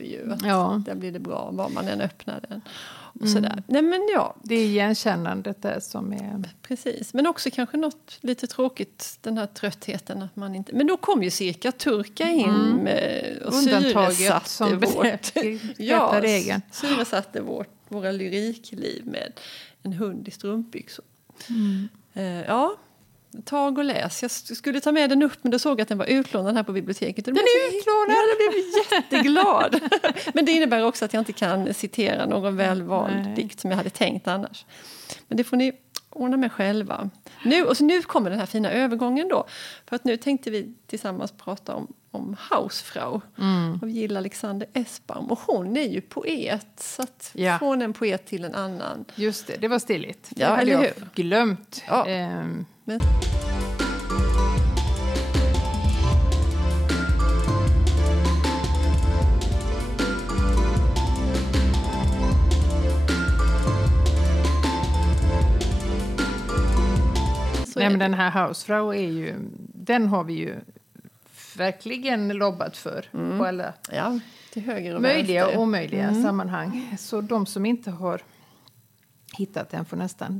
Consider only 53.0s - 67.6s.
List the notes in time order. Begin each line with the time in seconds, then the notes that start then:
53.02 G1 G3 D4 F4 A4 B4, kick, closed hi-hat
53.22 snare, closed hi-hat
53.32 G3 D4 F4 A4 D5, kick, closed hi-hat
53.42 closed hi-hat
53.52 G3 D4 F4 A4 B4
53.61 open hi-hat
53.80 G3 D4 F4 A4 B4 F6, snare, closed hi-hat
53.90 F6
53.99 F1, closed hi-hat
54.10 G3 D4 F4 A4 B4 D6, closed hi-hat
54.18 A1, closed hi-hat
54.29 closed hi-hat
54.34 closed hi-hat
54.38 G3 D4 F4 A4 B4 B5, closed hi-hat
54.57 C2 G3 C4 E4 A4 C5, kick, closed hi-hat
54.77 A5, snare, closed hi-hat
54.87 G3 C4 E4 A4 D5 A5, kick, closed hi-hat
54.96 closed hi-hat
55.07 G3 C4 E4 A4 C5
55.16 snare, open hi-hat
55.35 C2 G3 C4 E4 A4 C5, snare, closed hi-hat, reverse cymbal
55.54 E2 G3 C4 E4 A4 D5 A5, kick, snare, closed hi-hat
55.65 A5, closed hi-hat
55.74 A5, closed hi-hat, high tom
55.84 G3 C4 E4 A4 D5, kick, closed hi-hat, high tom
55.89 closed hi-hat
55.93 D2, closed hi-hat
56.04 C6, mid tom
56.10 D2 D3 F3 C4 D4 E4 A4 C5, kick, closed hi-hat
56.32 snare, closed hi-hat
56.42 F3 D4 E4 A4 D5, kick, closed hi-hat
56.51 closed hi-hat
56.62 F3 D4 E4 A4 C5
56.71 open hi-hat
56.89 F3 D4 E4 A4 C5 F6, snare, closed hi-hat
57.00 F6
57.09 A1, closed hi-hat
57.19 F3 D4 E4 A4 C5 D6, closed hi-hat
57.29 closed hi-hat
57.39 closed hi-hat
57.44 G2 D3 F3 D4 E4 A4 C5, closed hi-hat
57.48 C4 E4 C6, closed hi-hat
57.65 D2 D3 F3 C4 D4 E4 A4 C5, kick, closed hi-hat
57.87 snare, closed hi-hat
57.97 F3 D4 E4 A4 D5, closed hi-hat
58.06 closed hi-hat
58.16 F3 D4 E4 A4 C5
58.25 C6, snare, open hi-hat
58.44 F3 D4 E4 A4 C5 A5, snare, closed hi-hat
58.55 A5
58.64 D2, kick, snare, closed hi-hat
58.74 F3 D4 E4 A4 C5 A5, closed hi-hat
58.83 closed hi-hat
58.94 kick, closed hi-hat
58.98 D3 F3, closed hi-hat
59.02 E2 F3 C4 D4 E4 A4 C5, closed hi-hat
59.20 G1 B2 G3 A3 D4 F4 A4 B4, kick, closed hi-hat
59.24 F4
59.41 snare, closed hi-hat
59.52 G3 D4 F4 A4 D5, kick, closed hi-hat
59.61 closed hi-hat
59.71 G3 D4 F4 A4 B4
59.80 open hi-hat
59.99 G3 D4 F4 A4 B4 F6, snare, closed hi-hat
60.10 F6
60.19 F1, closed hi-hat
60.29 G3 D4 F4 A4 B4 D6, closed hi-hat
60.38 A1, closed hi-hat
60.49 closed hi-hat
60.53 B2 B5, closed hi-hat
60.57 G3 A3 D4 F4 A4 B4, closed hi-hat
60.75 C2 C3 G3 A3 C4 E4 A4 C5, kick, closed hi-hat
60.96 A5, snare, closed hi-hat
61.07 G3 C4 E4 A4 D5 A5, kick, closed hi-hat
61.16 closed hi-hat
61.26 G3 C4 E4 A4 C5
61.35 snare, open hi-hat
61.54 C2 G3 C4 E4 A4 C5, snare, closed hi-hat
61.73 C3 G3 A3 G4 A5, kick, snare, closed hi-hat
61.82 C3 G3 A3 C4 E4 A4 C5 A5, closed hi-hat
61.86 E4
61.93 A5, closed hi-hat
62.03 kick, closed hi-hat
62.08 C5, closed hi-hat
62.12 G1 G3 C4 E4 A4 C5, closed hi-hat
62.23 C6
62.30 D2 D3 F3 C4 D4 E4 A4 C5, kick, closed hi-hat
62.34 E4
62.51 snare, closed hi-hat
62.61 F3 D4 E4 A4 D5, kick, closed hi-hat
62.70 closed hi-hat
62.81 F3 D4 E4 A4 C5
62.90 open hi-hat
63.09 F3 D4 E4 A4 C5 F6, snare, closed hi-hat
63.20 F6
63.28 A1, closed hi-hat
63.39 F3 D4 E4 A4 C5 D6, closed hi-hat
63.48 closed hi-hat
63.58 closed hi-hat
63.63 D3 F3, closed hi-hat
63.67 G2 F3 C4 D4 E4 A4 C5 C6, closed hi-hat
63.84 D2 D3 F3 C4 D4 E4 A4 C5, kick, closed hi-hat
63.88 E4
64.06 snare, closed hi-hat
64.16 F3 D4 E4 A4 D5, closed hi-hat
64.25 closed hi-hat
64.36 F3 D4 E4 A4 C5
64.45 C6, snare, open hi-hat
64.64 F3 D4 E4 A4 C5 A5, snare, closed hi-hat
64.74 A5
64.83 D2, kick, snare, closed hi-hat
64.94 F3 D4 E4 A4 C5 A5, closed hi-hat
65.03 closed hi-hat
65.13 kick, closed hi-hat
65.18 D3 F3, closed hi-hat
65.22 E2 F3 C4 D4 E4 A4 C5, closed hi-hat
65.39 G1 B2 G3 A3 D4 F4 A4 B4, kick, closed hi-hat
65.43 F4
65.61 snare, closed hi-hat
65.71 G3 D4 F4 A4 D5, kick, closed hi-hat
65.80 closed hi-hat
65.91 G3 D4 F4 A4 B4
66.00 open hi-hat
66.18 G3 D4 F4 A4 B4 F6, snare, closed hi-hat
66.30 F6
66.38 F1, closed hi-hat
66.49 G3 D4 F4 A4 B4 D6, closed hi-hat
66.57 A1, closed hi-hat
66.68 closed hi-hat
66.72 B2, closed hi-hat
66.76 G3 A3 D4 F4 A4 B4 B5, closed hi-hat
66.94 C2 C3 G3 A3 C4 E4 A4 C5, kick, closed hi-hat
66.98 E4
67.15 A5, snare, closed hi-hat
67.26 G3 C4 E4 A4 D5 A5, kick, closed hi-hat
67.35 closed hi-hat
67.45 G3 C4 E4 A4 C5
67.54 snare, open hi-hat